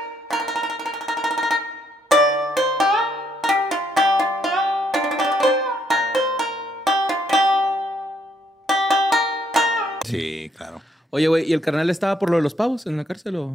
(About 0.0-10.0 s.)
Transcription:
pipa
Already playing: A#4
0.30 A#2 A#4
0.40 A#4
0.48 A#4
0.56 A#4
0.63 A#4
0.70 A#4
0.79 A#4
0.86 A#4
0.94 A#4
1.01 A#4
1.08 A#4
1.17 A#4
1.24 A#4
1.31 A#4
1.38 A#4
1.43 A#4
1.51 A#4
2.11 D3 D5
2.57 C5
2.80 A#4
3.44 A#4
3.49 G4
3.71 F4
3.96 G3 G4
4.19 F4
4.44 G4
4.94 D4 F4
5.04 D4
5.11 D4
5.19 D4 G4
5.24 D4
5.32 D4
5.40 D4 C5
5.47 D4
5.72 A#4
5.90 A#2 A#4
6.15 C5
6.39 A#4
6.87 G4
7.09 F4
7.29 G3 G4
8.69 G4
8.90 G4
9.12 A#4
9.54 A#2 A#4
9.84 G4

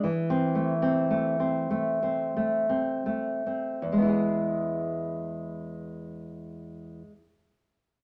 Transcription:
nylon-string guitar
0.04 E3
0.30 C4
0.55 A3
0.82 C4
1.10 A3
1.40 C4
1.70 A3
2.03 C4
2.37 A3
2.69 C4
3.06 A3
3.46 C4
3.82 E2
3.92 G#3
3.98 B3
4.02 E4
4.08 G#4

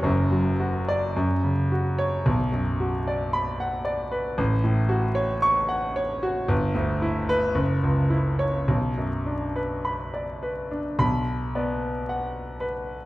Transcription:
grand piano
0.02 F#1 F#2
0.31 F#3
0.60 F#4
0.88 D5
1.16 F#2
1.43 C#3
1.72 F#4
1.99 C#5
2.26 B1
2.52 F#2
2.80 F#4
3.07 D5
3.33 B5
3.60 F#5
3.85 D5
4.12 B4
4.38 A1
4.64 A2
4.89 F#4
5.15 C#5
5.42 C#6
5.69 F#5
5.96 C#5
6.23 F#4
6.48 G1
6.74 D2
7.02 E4
7.29 B4
7.55 F#1
7.83 C#2
8.10 E4
8.39 C#5
8.68 B1
8.98 F#2
9.26 D4
9.56 B4
9.85 B5
10.14 D5
10.43 B4
10.71 D4
10.99 B1 B5
11.55 B3 D5
12.09 F#5
12.60 B4

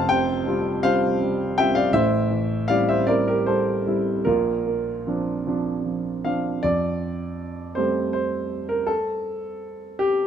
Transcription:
grand piano
Already playing: F1 F2 F5 A5
0.09 C3 C5 G5
0.47 G3 C4 F4
0.83 G3 C4 F4 C5 F5
1.23 G3
1.58 G3 C4 F4 E5 G5
1.75 D5 F5
1.93 A1 A2 C5 E5
2.31 E3
2.68 G3 C4 E4 D5 F5
2.89 C5 E5
3.07 G3 C4 E4 A#4 D5
3.28 G4 A#4
3.46 G3 A4 C5
3.87 G3 C4 E4
4.25 A#1 A#2 F4 A#4
4.66 A#3
5.07 F3 C4 D4
5.47 F3 C4 D4
5.85 F3
6.25 F3 C4 D4 F5
6.63 F2 D5
7.75 G3 A3 C4 C5
8.13 C5
8.69 A#4
8.87 A4
9.99 G4

